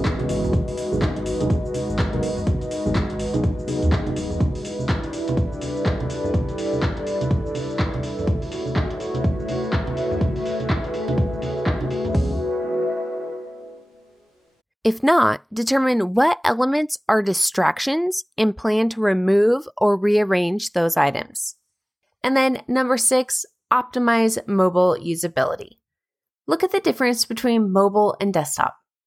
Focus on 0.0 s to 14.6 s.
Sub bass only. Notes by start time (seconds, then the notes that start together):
0.29 G#1
0.44 C#2
0.53 G#1
0.92 G#1
1.40 D#1
1.89 G#1
2.13 G#1
2.23 D#1
2.47 G#1
2.86 G#1
3.34 D#1
3.83 D#2
4.07 F#1
4.16 D#1
4.31 D#1
12.15 C#2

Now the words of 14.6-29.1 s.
If not, determine what elements are distractions and plan to remove or rearrange those items. And then number six, optimize mobile usability. Look at the difference between mobile and desktop.